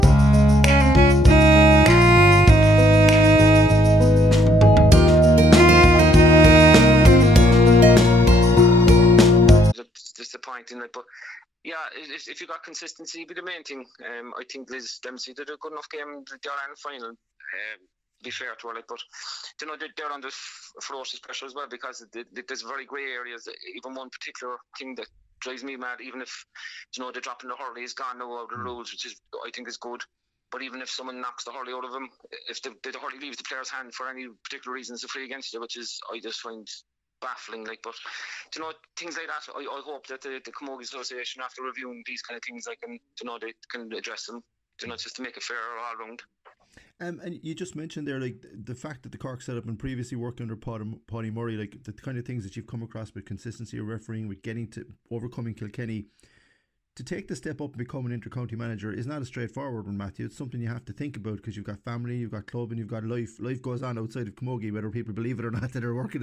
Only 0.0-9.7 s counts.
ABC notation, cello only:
X:1
M:4/4
L:1/16
Q:1/4=98
K:Ebmix
V:1 name="Cello"
A,4 D C D2 E4 F4 | E12 z4 | z4 F3 E E6 C B,- | B,6- B, z8 z |]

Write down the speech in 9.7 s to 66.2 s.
That's disappointing. Like, but yeah, if, if you got consistency, be the main thing. Um, I think Liz Dempsey did a good enough game in the Ireland final. Um, be fair to her, like, but you know they're under ferocious pressure as well because there's very grey areas. Even one particular thing that drives me mad. Even if you know they're dropping the hurley is gone now out of the hmm. rules, which is I think is good. But even if someone knocks the hurley out of him, if the, the hurley leaves the player's hand for any particular reason, it's a free against you, which is I just find baffling. Like, but you know things like that. I, I hope that the, the Camogie Association, after reviewing these kind of things, like, can you know they can address them. You know, just to make it fair all round. Um, and you just mentioned there, like the fact that the Cork set up and previously worked under Paddy Murray, like the kind of things that you've come across with consistency of refereeing, with getting to overcoming Kilkenny. To take the step up and become an intercounty manager is not a straightforward one, Matthew. It's something you have to think about because you've got family, you've got club, and you've got life. Life goes on outside of Camogie, whether people believe it or not that are working